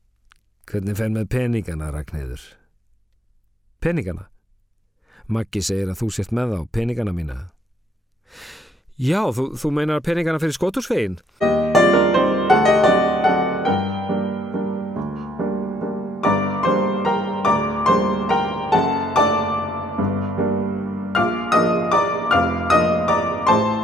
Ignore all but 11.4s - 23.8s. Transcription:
11.40 D#2 G4 D#5
11.75 G3 C4 F4 D5
11.93 D4 A#4
12.14 G3 C4 D#4 C5
12.50 D2 A4 F#5
12.65 G4 D#5
12.84 F#3 C4 D4 F#4 D5
13.24 F#3 C4 D4 A4 F#5
13.65 G2 A#4 G5
14.09 G3 A#3 D4
14.54 G3 A#3 D4
14.96 D2
15.39 G3 A#3 D4
15.81 G3 A#3 D4
16.23 G1 G2 D5 A#5 D6
16.63 G3 A#3 D4 C5 C6
17.05 A#4 G5 A#5
17.45 D1 D2 D5 A#5 D6
17.86 G3 A#3 D4 C5 C6
18.29 A#4 G5 A#5
18.72 F#1 F#2 A4 F#5 A5
19.16 A3 D4 D5 A5 D6
19.98 G1 G2
20.37 G3 A#3 D4
21.15 A#1 A#2 F5 D6 F6
21.52 F3 A#3 D4 D#5 D#6
21.92 D5 A#5 D6
22.31 F1 F2 F5 D6 F6
22.70 F3 A#3 D4 D#5 D#6
23.08 D5 A#5 D6
23.47 A1 A2 C5 A5 C6

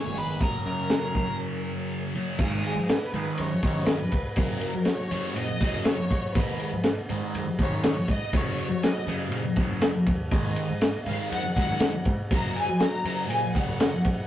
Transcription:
Already playing: G#2 D#3 F#3 G#3 B3 G#4 C#5
0.06 F#1
0.15 G#2 D#3 G#3 B4, closed hi-hat
0.38 F#1 F#2 C#3 F#3 C#4 A#4, kick, closed hi-hat
0.43 A#4
0.66 F#2, closed hi-hat
0.90 snare, closed hi-hat
1.15 F#2, kick, closed hi-hat
2.15 F#2 C#3 F#3
2.39 G#2 D#3 G#3, kick, crash
2.64 G#4, ride
2.76 G#2
2.88 B4, snare, ride
3.13 G#2 D#3 G#3, ride
3.38 F#2 C#5, ride
3.63 G#2 D#3 G#3, kick, ride
3.76 F#2
3.86 B4, snare, ride
4.12 C#2, kick, ride
4.36 F#2 C#3 F#3 A#4, kick, ride
4.61 ride
4.74 F#3
4.85 C#5, snare, ride
5.11 F#2 C#3 F#3, ride
5.35 A#2 D#5, ride
5.60 F#2 C#3 F#3, kick, ride
5.74 F#2
5.85 C#5, snare, ride
6.11 F#2, kick, ride
6.35 G#2 D#3 G#3 B4, kick, ride
6.59 ride
6.73 G#2
6.84 snare, ride
7.09 G#2 D#3 G#3, ride
7.35 F#2, ride
7.59 G#2 D#3 G#3 C#5, kick, ride
7.72 F#2
7.83 snare, ride
8.08 G#2 D#5, kick, ride
8.33 F#2 C#3 F#3 C#5, kick, ride
8.58 ride
8.69 F#3
8.83 D#5, snare, ride
9.07 F#2 C#3 F#3, ride
9.32 A#2, ride
9.56 F#2 C#3 F#3, kick, ride
9.69 F#2
9.81 snare, ride
10.07 D#2, kick, ride
10.31 G#2 D#3 G#3 D#5, kick, ride
10.56 ride
10.70 G#2
10.81 snare, ride
11.05 G#2 G#3 F5, ride
11.09 D#3
11.31 F#2 F#5, ride
11.55 G#2 D#3 G#3 F#5, kick, ride
11.70 F#2
11.80 snare, ride
12.05 G#2, kick, ride
12.31 F#2 C#3 F#3 A#5, kick, ride
12.56 G#5, ride
12.69 F#3
12.80 A#5, snare, ride
13.04 F#2 C#3 F#3, ride
13.30 A#2 G#5, ride
13.55 F#2 C#3 F#3 F#5, kick, ride
13.68 F#2
13.80 snare, ride
14.05 F#2, kick, ride

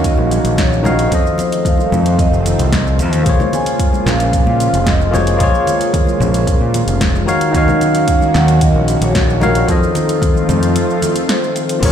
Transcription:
Already playing: D#2 D#3 F#3 A#3 C#4 D#4 F#4 C#5 F5
0.04 D#5, kick, closed hi-hat, shaker
0.17 A#1, high conga
0.31 closed hi-hat, shaker
0.44 A#1, closed hi-hat, shaker
0.58 C#5, kick, snare, closed hi-hat, shaker
0.73 shaker
0.83 D#3 D#4 F#4 C#5 D#5 F5, high conga, low conga, shaker
0.99 closed hi-hat, shaker
1.08 F2 D#3 F3 A3 C4 F4 A4, kick, closed hi-hat
1.13 C5 D#5, shaker
1.27 shaker
1.38 C5, closed hi-hat, low conga, shaker
1.52 closed hi-hat, shaker
1.65 F5, kick, closed hi-hat, low conga, shaker
1.78 high conga, shaker
1.92 F2, low conga, shaker
2.06 closed hi-hat, shaker
2.13 F5
2.19 D#5, kick, closed hi-hat, shaker
2.32 F1, shaker
2.46 closed hi-hat, low conga, shaker
2.59 C2, closed hi-hat, shaker
2.72 kick, snare, closed hi-hat, shaker
2.87 shaker
2.99 F2, closed hi-hat, shaker
3.12 D#2, closed hi-hat, shaker
3.23 A#1 C#3 F3 G#3 A#3 F4 G#4, kick, closed hi-hat
3.27 C5 C#5, shaker
3.40 low conga, shaker
3.53 G#5, closed hi-hat, low conga, shaker
3.66 closed hi-hat, shaker
3.79 kick, closed hi-hat, shaker
3.93 high conga, shaker
4.06 A#1 F5, snare, low conga, shaker
4.20 closed hi-hat, shaker
4.33 kick, closed hi-hat, shaker
4.46 A#2, high conga
4.60 closed hi-hat, shaker
4.73 F1, closed hi-hat, shaker
4.86 D#5, kick, snare, closed hi-hat, shaker
5.01 shaker
5.11 A#3 F4 G#4 C5 C#5, high conga, low conga, shaker
5.27 closed hi-hat, shaker
5.37 A#1 A#3 F4 G#4, kick, closed hi-hat
5.41 A#4 C#5, shaker
5.55 shaker
5.67 closed hi-hat, low conga, shaker
5.81 closed hi-hat, shaker
5.94 kick, closed hi-hat, low conga, shaker
6.07 high conga, shaker
6.20 A#1, low conga, shaker
6.34 closed hi-hat, shaker
6.47 kick, closed hi-hat, shaker
6.61 A#2
6.74 closed hi-hat, low conga, shaker
6.87 F1, closed hi-hat, shaker
7.01 kick, snare, closed hi-hat, shaker
7.15 shaker
7.26 D#3 F#3 A#3 C#4 D#4 F#4 C#5 F5, shaker
7.41 closed hi-hat, shaker
7.51 D#2 D#3 D#4 F#4, kick, closed hi-hat
7.55 C#5 D#5 F5, shaker
7.68 low conga, shaker
7.81 closed hi-hat, low conga, shaker
7.95 F5, closed hi-hat, shaker
8.08 kick, closed hi-hat, shaker
8.21 high conga, shaker
8.34 D#2 F#5, snare, low conga, shaker
8.48 closed hi-hat, shaker
8.61 D#5, kick, closed hi-hat, shaker
8.74 A#1, high conga
8.88 closed hi-hat, shaker
9.01 A#1 C#5, closed hi-hat, shaker
9.15 kick, snare, closed hi-hat, shaker
9.30 shaker
9.40 D#3 D#4 F#4 A#4 C#5 F5, high conga, low conga, shaker
9.55 closed hi-hat, shaker
9.65 F2 F3 A3 C4 F4 A4, kick, closed hi-hat
9.69 A4 C5 D#5, shaker
9.83 shaker
9.95 A4, closed hi-hat, low conga, shaker
10.09 closed hi-hat, shaker
10.22 kick, closed hi-hat, low conga, shaker
10.35 high conga, shaker
10.49 F2, closed hi-hat, low conga, shaker
10.63 closed hi-hat, shaker
10.76 closed hi-hat, shaker
10.90 shaker
11.02 closed hi-hat, low conga, shaker
11.16 closed hi-hat, shaker
11.29 C5, snare, closed hi-hat, shaker
11.44 shaker
11.56 closed hi-hat, shaker
11.69 closed hi-hat, shaker
11.79 A#1 C#3 G#3 A#3 F4 G#4, kick, closed hi-hat, crash, high bongo
11.83 F3 A#4 C#5, shaker

